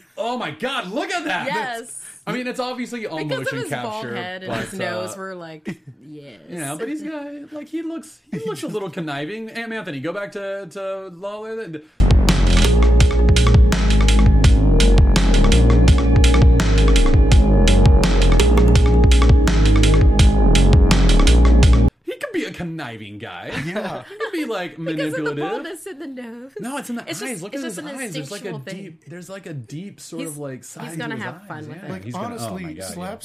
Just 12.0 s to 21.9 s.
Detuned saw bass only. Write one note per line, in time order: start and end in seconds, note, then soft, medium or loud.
12.00 12.43 F#1 loud
12.43 12.63 F1 loud
12.64 13.71 A#1 loud
13.72 14.43 G#1 loud
14.44 14.79 G#1 medium
14.80 15.51 F#1 loud
15.52 16.59 A#1 medium
16.60 17.13 G#1 loud
17.14 17.30 G#1 loud
17.32 17.66 G#1 medium
17.68 18.18 F#1 loud
18.18 18.38 F1 loud
18.39 19.46 A#1 loud
19.47 20.18 G#1 loud
20.19 20.54 G#1 loud
20.55 21.26 F#1 loud
21.27 21.88 A#1 loud